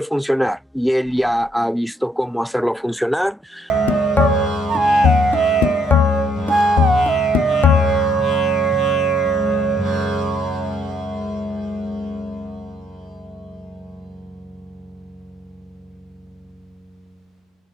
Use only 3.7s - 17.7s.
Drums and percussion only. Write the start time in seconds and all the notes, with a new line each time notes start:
3.88 tabla ke
4.17 tabla na, tabla ge
4.75 tabla te
5.04 tabla tin, tabla ge
5.33 tabla te
5.62 tabla ke
5.91 tabla na, tabla ge
6.48 tabla te
6.77 tabla tin, tabla ge
7.06 tabla te
7.35 tabla ke
7.64 tabla na, tabla ge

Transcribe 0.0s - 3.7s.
funcionar. Y él ya ha visto cómo hacerlo funcionar.